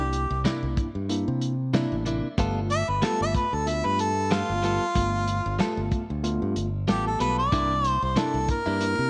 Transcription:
Already playing: C2 A#3 D4 E4 G4
0.13 closed hi-hat
0.30 C2
0.45 C3 A#3 D4 E4, snare, closed hi-hat
0.63 C2
0.77 kick, closed hi-hat
0.95 G2
1.09 A#3 D4 E4, closed hi-hat
1.28 C3
1.41 closed hi-hat
1.73 C3 A#3 D4 E4, snare, closed hi-hat
1.92 A1
2.05 C3 A#3 D4 E4, closed hi-hat
2.38 G1 G3 A3 B3 F4 A4, kick, closed hi-hat
2.70 E5, closed hi-hat
2.88 G1 B4
3.02 G3 A3 B3 F4 A4, snare, closed hi-hat
3.21 G1 E5
3.34 B4, kick, closed hi-hat
3.53 D2 A4
3.67 A3 B3 F4 E5, closed hi-hat
3.85 G2 B4
3.99 A4, closed hi-hat
4.31 G3 A3 B3 F4 A4, snare, closed hi-hat
4.50 G1
4.63 G3 B3 F4 A4, closed hi-hat
4.95 G1 A3 B3 F4, kick, closed hi-hat
5.27 closed hi-hat
5.46 G1
5.59 G3 A3 B3 F4 A4, snare, closed hi-hat
5.77 G1
5.92 kick, closed hi-hat
6.10 D2
6.23 A3 B3 F4, closed hi-hat
6.42 G2
6.56 G1, closed hi-hat
6.88 A1 G3 A3 B3 F4 G4 A4, snare, closed hi-hat
7.08 A4
7.19 B1 G3 B3 F4 A4 B4, closed hi-hat
7.39 D5
7.52 C2 C3 A#3 D4 E4, kick, closed hi-hat
7.84 closed hi-hat
7.89 C5
8.02 C2 C5
8.16 C3 A#3 D4 E4 A4, snare, closed hi-hat
8.34 C2
8.49 A#4, kick, closed hi-hat
8.66 G2 A#3 D4 E4
8.80 A#3 D4 E4, closed hi-hat
8.99 C3

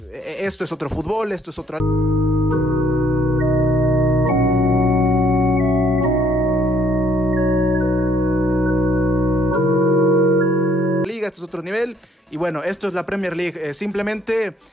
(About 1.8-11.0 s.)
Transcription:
Already playing: G#1 G#2 D#3 D#4 G#4
2.52 B1 B2 D#3 D#4 F#4 B4
3.41 D#5
4.29 A#1 A#2 F#3 C#4 F#4 F#5
5.60 E5
6.04 B1 B2 F#3 D#4 F#4 D#5
7.37 C#5
7.81 B4
8.68 B4
9.55 C#3 F#3 E4 F#4 A#4
10.41 C#5

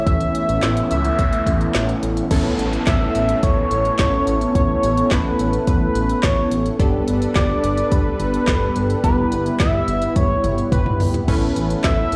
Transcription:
Already playing: E3 A3 C#4 E4
0.07 A1 B3 E5, kick, closed hi-hat, noise sweep
0.21 closed hi-hat
0.35 closed hi-hat
0.49 A1, closed hi-hat
0.63 A1, snare, clap, closed hi-hat
0.77 closed hi-hat
0.91 C#2 E5, closed hi-hat
1.05 closed hi-hat
1.19 A1, kick, closed hi-hat
1.33 closed hi-hat
1.46 A1, kick, closed hi-hat
1.61 closed hi-hat
1.75 A1, snare, clap, closed hi-hat
1.89 closed hi-hat
2.03 A1, closed hi-hat
2.17 closed hi-hat
2.31 A1 A3 B3 C#4 E4 A4, kick, closed hi-hat, crash, downlifter
2.59 A1, closed hi-hat
2.73 closed hi-hat
2.87 A1 E5, kick, snare, clap, closed hi-hat
3.15 A1, closed hi-hat
3.29 closed hi-hat
3.43 A1 C#5, kick, closed hi-hat
3.71 A1, closed hi-hat
3.85 closed hi-hat
3.99 A1, kick, snare, clap, closed hi-hat
4.27 A1, closed hi-hat
4.41 closed hi-hat
4.55 A1 C#5, kick, closed hi-hat
4.83 A1, closed hi-hat
4.97 closed hi-hat
5.11 A1 B4, kick, snare, clap, closed hi-hat
5.39 A1, closed hi-hat
5.53 closed hi-hat
5.67 A1 B4, kick, closed hi-hat
5.95 A1, closed hi-hat
6.09 closed hi-hat
6.23 A1 C#5, kick, snare, clap, closed hi-hat
6.51 A1, closed hi-hat
6.66 closed hi-hat
6.79 G1 G3 B3 D4 G4 A4 B4, kick, closed hi-hat
7.08 G1, closed hi-hat
7.22 closed hi-hat
7.36 G1 D5, kick, snare, clap, closed hi-hat
7.64 G1, closed hi-hat
7.77 closed hi-hat
7.92 G1 B4, kick, closed hi-hat
8.20 G1, closed hi-hat
8.34 closed hi-hat
8.48 G1, kick, snare, clap, closed hi-hat
8.76 G1, closed hi-hat
8.90 closed hi-hat
9.04 G1 B3 E4 G4 B4, kick, closed hi-hat
9.32 G1, closed hi-hat
9.46 closed hi-hat
9.60 G1 E5, kick, snare, clap, closed hi-hat
9.88 G1, closed hi-hat
10.02 closed hi-hat
10.16 G1 C#5, kick, closed hi-hat, high tom
10.44 G1, closed hi-hat, mid tom
10.58 closed hi-hat
10.72 G1 B4, kick, closed hi-hat, mid tom
10.86 mid tom
11.00 G1, floor tom, open hi-hat
11.14 closed hi-hat, floor tom
11.28 A1 A3 C#4 E4 A4 B4, kick, crash
11.56 A1, closed hi-hat
11.70 closed hi-hat
11.84 A1 E5, kick, snare, clap, closed hi-hat
12.12 A1, closed hi-hat

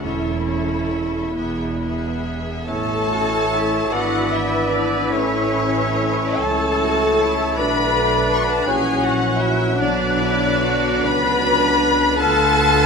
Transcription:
0.03 E1 E2 C#4 E4 A4 E5
0.47 C#4 A4 E5
1.36 E1 E2 B3 G#4 E5
1.81 B3 G#4 E5
2.67 A1 E3 A3 C#4 E4 A4 C#5 A5 E6
3.10 F#4
3.52 E4
3.91 G#1 B3 D4 F#4 B4 D5 F#5
4.33 E4 E5
4.72 D4 D5
5.12 A1 A3 C#4 C#5
6.39 C#2 A4 A5
6.81 F#4
7.19 E4
7.56 B1 D3 D4 F#4 B4 D5 B5 F#6
8.35 C#6
8.43 B5
8.51 A5
8.60 B5
8.67 A#1 E3 F#3 C#4 E4 G#4 C#5 G#5
9.02 F#4 F#5
9.39 E4 E5
9.78 B1 D3 B3 D4 B4 D5
10.20 E4
10.62 F#4
11.03 C#2 D4 B4 B5
12.18 D2 B3 F4 A4 A5 F6

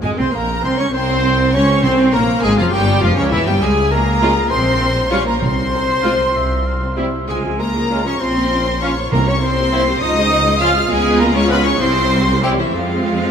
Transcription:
0.02 G#1 G#3 G#4 G#5
0.17 C2 C4 C5 C6
0.32 A#1 A#3 A#4 A#5
0.63 C2 C4 C5 C6
0.77 C#2 C#4 C#5 C#6
0.92 C2 C4 C5 C6
1.52 C#2 C#4 C#5 C#6
1.82 C2 C3 C4 C5 C6
2.13 A#1 A#3 A#4 A#5
2.43 G#1 G#3 G#4 G#5
2.58 F1 F3 F4 F5
2.71 G1 G3 G4 G5
3.01 F1 F3 F4 F5
3.15 C#2 C#3 C#4 C#5
3.30 E1 E3 E4 E5
3.35 E4
3.45 G1 G3 G4 G5
3.60 C#2 G#3 G#4 G#5
3.90 A#3 A#4 A#5
3.94 A#4
4.21 G#3 C#4 F4
4.50 A#1 C4 C5 C6
5.10 G3 C#4 F4 C#5 C#6
5.25 A#3 A#4 A#5
5.40 C2 C3 C4 C5 C6
6.02 G#3 C4 F4
6.35 C2 E5
6.67 F5
6.96 G3 C4 E4 E5
7.28 C#2 G#3 F4 G#4 G#5
7.44 F3 G#4
7.58 G#3 A#3 F4 A#4 A#5
7.74 F3 G#4
7.89 G#3 C#4 F4
8.04 F3 C#4 G#4 C#5 C#6
8.19 A#1 C4 C#4 F4 C5 C6
8.36 A#3 C#4
8.51 C#4 F4
8.67 A#3 C#4
8.80 A#3 C#4 F4 C#5 C#6
8.96 A#3 C#4
9.10 C2 C3 A#3 C4 E4 A#4 A#5
9.25 A#3 C#4 G4 C#5 C#6
9.40 C4 E4 C5 C6
9.57 A#3 G4
9.71 A#3 C4 E4
9.85 A#3 G4
10.01 C#2 F3 D#4 F4 D#5 D#6
10.16 G#3 G#4
10.30 F3 F4
10.44 G#3 G#4
10.60 F3 G#3 C#4 F4 F5 F6
10.75 G#3 G#4
10.89 C#2 G#3 B3 F4 G#4 G#5
11.20 A#3 A#4 A#5
11.34 G#3 C#4 C#5 C#6
11.49 B3 C#4 F4 B4 B5
11.64 C#4 C#5 C#6
11.79 C2 G3 C4 E4 C5 C6
12.26 C#4
12.42 G3 C4 E4 G4 G5
12.58 E3 E4 E5
12.73 F2 F3 G#3 C4 F4 F5

